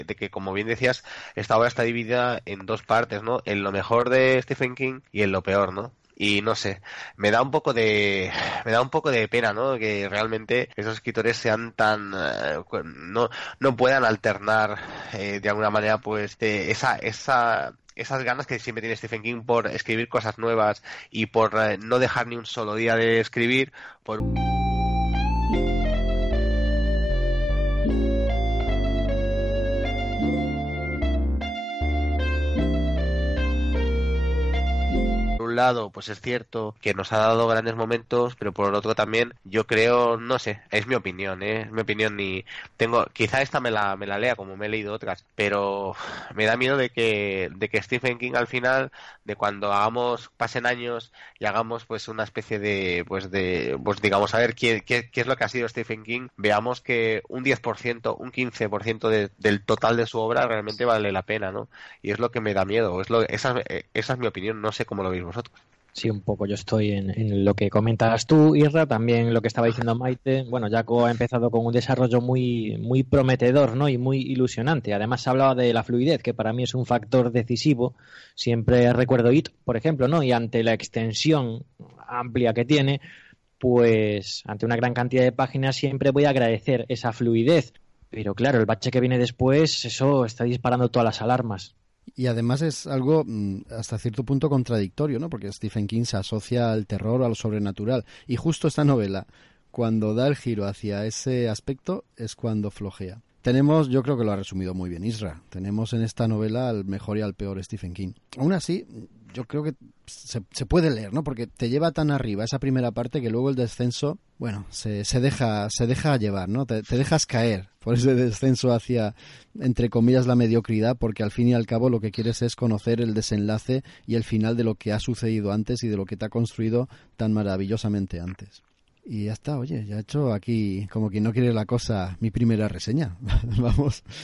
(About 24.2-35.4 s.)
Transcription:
24.20 25.48 A#1 medium
24.20 25.47 A#3 medium
24.20 25.48 C#4 medium
24.20 25.48 E4 medium
24.20 25.49 G4 medium
24.20 25.50 C5 medium
24.37 25.14 G5 loud
25.15 25.54 A5 medium
25.49 26.27 F1 loud
25.49 27.82 A3 medium
25.49 27.83 D4 medium
25.49 27.83 F4 medium
25.49 25.82 F5 loud
25.54 27.84 G4 medium
25.54 27.85 C5 medium
25.85 25.92 D#5 medium
25.94 26.29 E5 medium
26.31 27.05 A1 medium
26.31 27.84 D5 medium
27.09 27.44 F1 medium
27.49 27.84 G1 medium
27.85 28.62 A1 medium
27.85 30.17 A3 medium
27.85 30.18 C#4 medium
27.85 30.19 F4 medium
27.90 30.20 G4 medium
27.90 28.25 C#5 medium
27.90 30.20 C#5 medium
28.30 28.59 F5 medium
28.61 28.66 F5 medium
28.67 30.19 G1 loud
28.67 29.04 E5 medium
29.09 29.85 C#5 medium
29.85 31.02 F5 medium
30.19 30.97 D2 medium
30.19 32.52 A3 medium
30.19 32.54 C4 medium
30.19 32.53 D4 medium
30.24 32.54 F4 soft
30.24 30.31 B4 soft
30.33 32.59 C5 medium
31.02 31.37 C2 medium
31.02 31.12 E5 medium
31.42 32.15 F5 medium
31.81 32.54 D2 medium
32.19 32.55 C5 medium
32.55 33.32 C2 medium
32.55 34.89 E3 medium
32.55 34.88 A#3 medium
32.55 34.88 D4 medium
32.55 32.95 E5 medium
32.60 34.90 G4 soft
32.60 34.91 C5 medium
32.98 33.38 D5 medium
33.37 34.89 C2 medium
33.37 33.75 C5 medium
33.76 34.56 A#4 medium
34.54 35.39 F5 medium
34.90 34.98 G3 soft
34.90 35.39 C4 medium
34.90 35.39 F4 medium
34.94 35.39 F1 medium
34.94 35.39 A3 medium
34.94 35.39 G4 medium
34.94 35.39 C5 medium

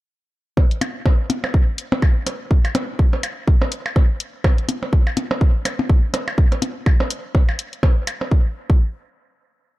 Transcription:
0.57 kick loud
0.57 percussion blips soft
0.71 closed hi-hat soft
0.81 closed hi-hat medium
0.81 percussion blips medium
1.06 kick loud
1.06 percussion blips medium
1.30 closed hi-hat medium
1.30 percussion blips medium
1.44 percussion blips soft
1.44 percussion blips medium
1.54 kick loud
1.78 closed hi-hat medium
1.92 percussion blips medium
2.02 kick loud
2.02 percussion blips medium
2.27 closed hi-hat medium
2.27 percussion blips soft
2.51 kick loud
2.65 closed hi-hat soft
2.65 percussion blips medium
2.75 closed hi-hat medium
2.75 percussion blips medium
2.99 kick loud
3.13 percussion blips soft
3.23 closed hi-hat medium
3.23 percussion blips medium
3.48 kick loud
3.62 percussion blips medium
3.72 closed hi-hat medium
3.86 percussion blips medium
3.96 kick loud
3.96 percussion blips soft
4.20 closed hi-hat medium
4.44 kick loud
4.44 percussion blips medium
4.58 closed hi-hat soft
4.69 closed hi-hat medium
4.69 percussion blips medium
4.83 percussion blips soft
4.93 kick loud
5.07 percussion blips medium
5.17 closed hi-hat medium
5.17 percussion blips medium
5.31 percussion blips medium
5.41 kick loud
5.65 closed hi-hat medium
5.65 percussion blips soft
5.65 percussion blips medium
5.79 percussion blips medium
5.89 kick loud
6.14 closed hi-hat medium
6.14 percussion blips medium
6.28 percussion blips medium
6.38 kick loud
6.52 closed hi-hat soft
6.52 percussion blips soft
6.62 closed hi-hat medium
6.62 percussion blips medium
6.86 kick loud
6.86 percussion blips medium
7.00 percussion blips medium
7.10 closed hi-hat medium
7.35 kick loud
7.35 percussion blips soft
7.49 percussion blips medium
7.59 closed hi-hat loud
7.73 closed hi-hat soft
7.83 kick loud
7.83 percussion blips medium
8.07 closed hi-hat loud
8.07 percussion blips medium
8.21 percussion blips soft
8.31 kick loud
8.70 kick loud

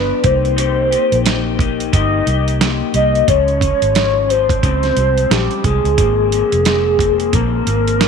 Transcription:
0.00 0.11 G1 medium
0.00 0.24 G2 medium
0.00 0.24 F3 soft
0.00 0.25 B3 soft
0.00 0.24 D4 medium
0.00 0.26 B4 medium
0.23 0.94 C2 medium
0.23 0.56 A#3 soft
0.23 0.56 D#4 soft
0.23 0.57 G4 soft
0.23 1.60 C5 loud
0.23 kick medium
0.23 closed hi-hat medium
0.45 closed hi-hat soft
0.56 0.91 C3 medium
0.56 0.91 A#3 medium
0.56 0.91 D#4 medium
0.56 0.90 G4 medium
0.56 closed hi-hat medium
0.91 1.24 A#3 soft
0.91 1.25 D#4 soft
0.91 1.25 G4 soft
0.91 closed hi-hat medium
1.12 1.89 A#1 medium
1.12 closed hi-hat soft
1.24 1.59 C3 medium
1.24 1.59 A#3 medium
1.24 1.58 D#4 medium
1.24 1.57 G4 medium
1.24 snare loud
1.24 closed hi-hat medium
1.58 1.92 A#3 soft
1.58 1.92 D#4 soft
1.58 1.93 G4 medium
1.58 kick medium
1.58 closed hi-hat medium
1.80 closed hi-hat soft
1.93 2.20 G1 medium
1.93 2.27 C3 medium
1.93 2.27 A#3 medium
1.93 2.26 D#4 medium
1.93 2.25 G4 medium
1.93 2.57 D#5 loud
1.93 kick medium
1.93 closed hi-hat medium
2.26 2.81 C2 medium
2.26 2.60 A#3 soft
2.26 2.61 D#4 soft
2.26 2.60 G4 soft
2.26 closed hi-hat medium
2.48 closed hi-hat soft
2.60 2.94 C3 medium
2.60 2.95 A#3 medium
2.60 2.95 D#4 medium
2.60 2.93 G4 medium
2.60 snare medium
2.60 closed hi-hat medium
2.94 3.21 C2 medium
2.94 3.29 A#3 soft
2.94 3.29 D#4 soft
2.94 3.28 G4 soft
2.94 3.26 D#5 loud
2.94 closed hi-hat medium
3.15 closed hi-hat soft
3.28 3.71 C#2 medium
3.28 3.62 C#3 medium
3.28 3.62 F3 medium
3.28 3.62 G#3 medium
3.28 4.32 C#5 loud
3.28 kick loud
3.28 closed hi-hat medium
3.48 closed hi-hat soft
3.61 3.95 F3 soft
3.61 3.96 G#3 soft
3.61 kick medium
3.61 closed hi-hat medium
3.82 4.59 G#1 medium
3.82 closed hi-hat soft
3.95 4.29 C#3 medium
3.95 4.30 F3 medium
3.95 4.29 G#3 medium
3.95 snare medium
3.95 closed hi-hat medium
4.29 4.63 F3 soft
4.29 4.63 G#3 soft
4.29 4.63 C4 soft
4.29 5.33 C5 loud
4.29 closed hi-hat medium
4.49 kick medium
4.49 closed hi-hat soft
4.63 4.90 C#2 medium
4.63 4.97 C#3 medium
4.63 4.97 F3 medium
4.63 4.97 G#3 medium
4.63 4.96 C4 medium
4.63 kick medium
4.63 closed hi-hat medium
4.83 snare soft
4.83 closed hi-hat soft
4.97 5.24 C2 medium
4.97 5.30 F3 soft
4.97 5.31 G#3 soft
4.97 5.31 C4 soft
4.97 closed hi-hat medium
5.18 closed hi-hat soft
5.30 5.47 A#1 medium
5.30 5.64 C#3 medium
5.30 5.65 F3 medium
5.30 5.64 G#3 medium
5.30 5.63 C4 medium
5.30 5.66 G4 medium
5.30 snare medium
5.30 closed hi-hat medium
5.51 closed hi-hat soft
5.64 5.81 C2 medium
5.64 5.97 F3 soft
5.64 5.98 G#3 soft
5.64 5.98 C4 soft
5.64 7.36 G#4 loud
5.64 kick medium
5.64 closed hi-hat medium
5.84 5.95 C#2 medium
5.84 closed hi-hat soft
5.98 6.42 G#1 medium
5.98 6.32 G#2 medium
5.98 6.32 F3 medium
5.98 6.32 A#3 medium
5.98 6.31 C4 medium
5.98 kick loud
5.98 closed hi-hat medium
6.32 6.65 F3 soft
6.32 6.66 A#3 soft
6.32 6.66 C4 soft
6.32 closed hi-hat medium
6.52 7.30 F1 medium
6.52 closed hi-hat soft
6.65 7.00 G#2 medium
6.65 7.00 F3 medium
6.65 6.99 A#3 medium
6.65 6.97 C4 medium
6.65 snare medium
6.65 closed hi-hat medium
6.99 7.32 F3 soft
6.99 7.33 A#3 soft
6.99 7.33 C4 medium
6.99 kick medium
6.99 closed hi-hat medium
7.20 closed hi-hat soft
7.33 7.61 A#1 medium
7.33 7.67 G#2 medium
7.33 7.67 F3 medium
7.33 7.66 A#3 medium
7.33 7.64 C4 medium
7.33 8.08 A#4 loud
7.33 kick medium
7.33 closed hi-hat medium
7.66 8.08 G#1 medium
7.66 7.99 F3 soft
7.66 7.99 A#3 soft
7.66 8.00 C4 soft
7.66 closed hi-hat medium
7.88 closed hi-hat soft
7.99 8.08 G#2 soft
7.99 8.08 F3 medium
7.99 8.08 A#3 medium
7.99 8.08 C4 medium
7.99 snare loud
7.99 closed hi-hat medium

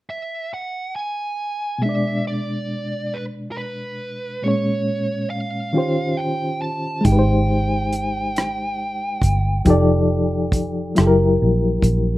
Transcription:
0.10 0.50 E5 medium
0.54 0.95 F#5 medium
0.96 1.85 G#5 medium
1.78 4.38 B2 medium
1.78 4.39 G#3 soft
1.83 4.41 D4 soft
1.83 2.23 E5 medium
1.89 4.43 D5 medium
2.27 3.16 D5 medium
3.14 3.24 B4 medium
3.52 3.57 A#4 soft
3.57 4.47 B4 medium
4.42 5.74 A#2 soft
4.42 5.74 G#3 soft
4.42 5.73 C#4 soft
4.42 5.30 C#5 medium
4.48 5.76 C#5 medium
5.30 6.20 F5 medium
5.73 7.04 D#3 soft
5.73 7.05 C#4 soft
5.73 7.05 F4 soft
5.73 7.06 G4 soft
5.78 7.07 C5 medium
6.17 6.61 G5 medium
6.62 7.05 A5 medium
7.01 9.60 G#3 medium
7.01 9.62 D#4 soft
7.01 closed hi-hat medium
7.05 9.19 G#1 medium
7.05 9.63 G4 soft
7.05 11.36 G5 medium
7.05 kick medium
7.12 7.15 B4 soft
7.19 9.69 C5 medium
7.93 closed hi-hat medium
8.36 cross-stick medium
8.36 closed hi-hat medium
9.22 9.62 G1 medium
9.22 kick medium
9.22 closed hi-hat medium
9.65 10.92 F1 medium
9.65 10.96 F3 medium
9.65 10.96 D#4 medium
9.65 10.97 G4 medium
9.65 10.98 A4 medium
9.65 kick medium
9.65 closed hi-hat medium
9.70 10.98 D5 medium
10.52 kick medium
10.52 closed hi-hat medium
10.95 11.37 F#1 medium
10.95 12.17 F#3 medium
10.95 12.17 E4 medium
10.95 12.17 G4 medium
10.95 cross-stick medium
10.95 closed hi-hat medium
11.01 11.05 A4 medium
11.07 12.17 A#4 medium
11.42 11.80 A#1 medium
11.82 12.17 A#1 medium
11.82 kick medium
11.82 closed hi-hat medium

